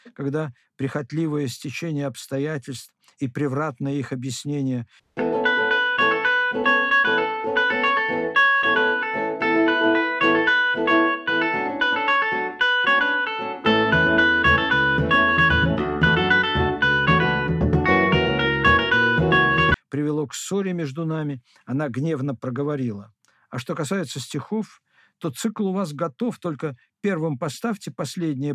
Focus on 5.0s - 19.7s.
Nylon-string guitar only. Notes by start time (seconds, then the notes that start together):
5.17 E3 B3 A4, muted nylon-string guitar stroke
5.32 B3 C#4 A4
5.57 B3 C#4 A4
5.98 E3 B3 C#4 A4
6.51 B3 C#4 A4, muted nylon-string guitar stroke
6.64 B3 C#4 A4
7.04 E3 B3 C#4 A4
7.44 B3 C#4 A4
7.70 B3 C#4 A4
8.08 E3 B3 C#4
8.12 A4
8.62 E3 B3 C#4 A4
8.75 C#4 A4
8.79 B3
9.13 E3 C#4 A4, muted nylon-string guitar stroke
9.40 E3 B3 E4 A4
9.54 E4 A4
9.81 B3 E4 A4
10.21 E3 B3 E4 A4
10.74 E3 B3 E4 A4
10.89 B3 E4 A4
11.28 E3 B3 E4 A4
11.53 F#3 C#4 D4
11.66 C#4 D4
11.92 C#4 D4
12.32 F#3 D4, muted nylon-string guitar stroke
12.84 F#3 C#4 D4
12.98 C#4 D4
13.38 F#3 C#4 D4
13.65 E3 A3 C#4
13.91 E3 A3 C#4
14.06 A3 C#4
14.45 E3 A3 C#4
14.99 E3 A3 C#4
15.13 A3 C#4
15.65 A3 C#4
15.77 A3 D4 F#4
16.04 A3 D4 F#4
16.17 D4 F#4
16.56 A3 D4 F#4
17.08 A3 F#4, muted nylon-string guitar stroke
17.21 D4 F#4
17.74 D4 F#4
17.87 E3 A#3 C#4 F#4
18.12 E3 A#3 C#4 F#4
18.26 A#3 C#4 F#4
18.65 E3 A#3 C#4
19.18 E3 A#3 C#4 F#4
19.30 A#3 C#4 F#4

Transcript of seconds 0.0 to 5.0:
когда прихотливое стечение обстоятельств и превратное их объяснение